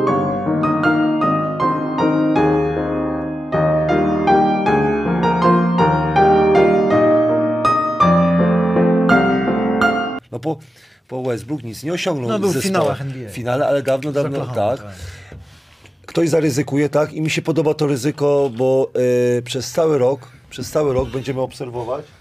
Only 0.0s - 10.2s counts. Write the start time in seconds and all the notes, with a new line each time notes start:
0.07 G1 C#5 C#6
0.46 D#3 A#3 D#4
0.63 D#5 D#6
0.83 D#3 A#3 D#4 F5 F6
1.21 G#1 D#5 D#6
1.60 D#3 C4 D#4 C5 C6
1.98 D#3 C4 D#4 A#4 A#5
2.36 D#2 G#4 G#5
2.76 C4 D#4
3.52 D#2 D#4 D#5
3.89 G3 A#3 D#4 F4 F5
4.27 G3 A#3 D#4 G4 G5
4.66 D2 G#4 G#5
5.05 F3 A#3 F4
5.23 A#4 A#5
5.42 F3 A#3 F4 C5 C6
5.78 D#2 A#4 A#5
6.16 G3 A#3 D#4 G4 G5
6.55 G3 A#3 D#4 F4 F5
6.90 A#2 D#4 D#5
7.29 A#3 D#4
7.65 D#5 D#6
8.00 F2 D5 D6
8.39 F3 A3 C4
8.76 F3 A3 C4
9.09 C2 F5 F6
9.47 A3 C4
9.81 F5 F6